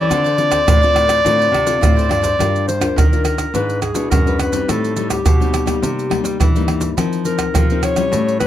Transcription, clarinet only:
Already playing: D5
2.12 D5
2.68 C5
2.97 A#4
3.25 A#4
3.55 B4
3.82 G#4
4.11 A#4
4.39 B4
4.69 A4
4.96 A4
5.09 G4
7.25 A#4
7.83 C#5
8.40 B4

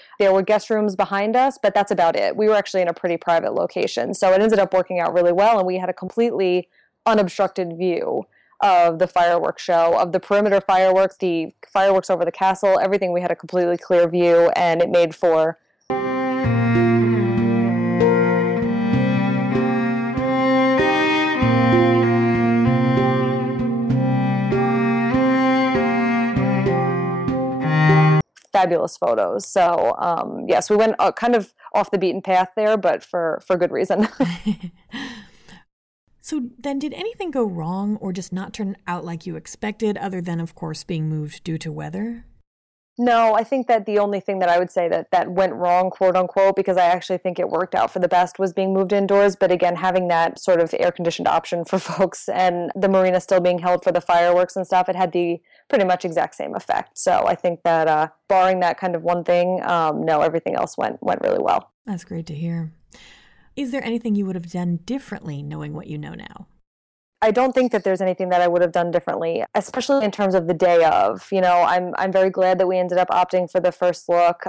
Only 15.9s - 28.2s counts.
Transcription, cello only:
Already playing: C4
16.44 A#3
17.06 G3
17.68 F3
18.56 G3 A#3
19.50 A#3 C4
20.17 C4
20.78 D#4
21.39 C4
22.03 A#3
22.65 C4
23.92 G3
24.51 A#3
25.12 C4
25.75 A#3
26.37 G3
26.68 F3
27.61 D#3

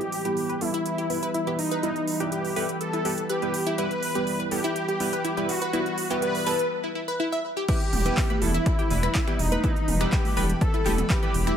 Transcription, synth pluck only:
0.25 G4
0.49 B4
0.74 E4
0.98 G4
1.23 B4
1.34 E4
1.47 G4
1.71 B4
1.83 E4
2.20 G4
2.56 B4
2.93 E4
3.05 G4
3.30 B4
3.67 E4
3.78 E4
4.15 G4
4.40 B4
4.64 E4
4.89 G4
5.13 B4
5.25 E4
5.37 G4
5.62 B4
5.73 E4
6.11 G4
6.47 B4
6.84 E4
6.95 E4
7.08 B4
7.20 E4
7.32 E5
7.57 G4
7.68 E4 E5
8.06 G4 G5
8.30 B4 B5
8.54 E4 E5
8.79 G4 G5
9.03 B4 B5
9.15 E4 E5
9.27 G4 G5
9.52 B4 B5
9.64 E4 E5
10.01 G4 G5
10.37 B4 B5
10.74 E4 E5
10.86 G4 G5
11.10 B4 B5
11.47 E4 E5

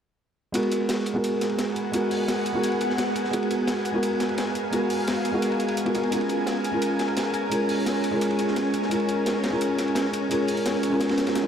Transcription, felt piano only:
0.52 G#3 B3 F#4 A#4
1.14 G#3 B3 F#4 A#4
1.92 G#3 B3 F#4 A#4
2.53 G#3 B3 F#4 A#4
3.31 G#3 B3 F#4 A#4
3.93 G#3 B3 F#4 A#4
4.71 G#3 B3 F#4 A#4
5.32 G#3 B3 F#4 A#4
5.85 G#3 B3 F#4 A#4
5.94 G#3 B3 F#4 A#4
6.11 G#3 C#4 F4 A#4
6.72 G#3 C#4 F4 A#4
7.50 G#3 C#4 F4 A#4
8.11 G#3 C#4 F4 A#4
8.90 G#3 C#4 F4 A#4
9.51 G#3 C#4 F4 A#4
10.29 G#3 C#4 F4 A#4
10.90 G#3 C#4 F4 A#4
11.43 G#3 C#4

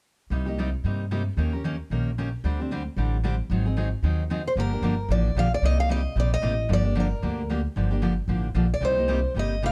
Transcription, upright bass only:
0.30 C2
0.84 G2
1.37 D#2
1.90 A#1
2.44 D2
2.97 A1
3.50 G#1
4.03 D#2
4.56 G1
4.82 G1
5.09 A1
5.35 A#1
5.62 C2
6.16 A#1
6.42 A1
6.69 G1
7.23 D2
7.76 G1
8.28 A1
8.54 A#1
8.81 C2
9.34 G1

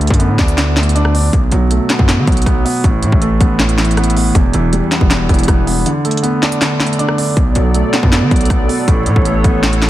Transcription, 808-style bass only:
0.10 F#2
0.29 A2
0.39 D2
1.33 B1
1.52 B1
1.99 F#2
2.18 D3
2.27 B1
2.46 B1
2.84 A1
3.03 A2
3.12 A1
3.41 A1
4.35 E1
4.54 E1
5.01 E1
5.29 E1
5.48 E1
7.37 B1
7.56 B1
8.03 F#2
8.22 D3
8.31 B1
8.50 B1
8.88 A1
9.07 A2
9.16 A1
9.44 A1

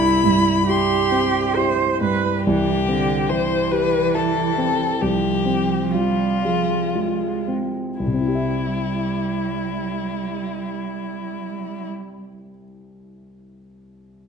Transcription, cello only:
Already playing: E4
0.68 G4
1.56 C5
2.03 B4
2.46 E3
2.88 D3
3.30 E3
5.03 F3
5.94 G3
6.44 F3
6.95 G#3
8.02 G3

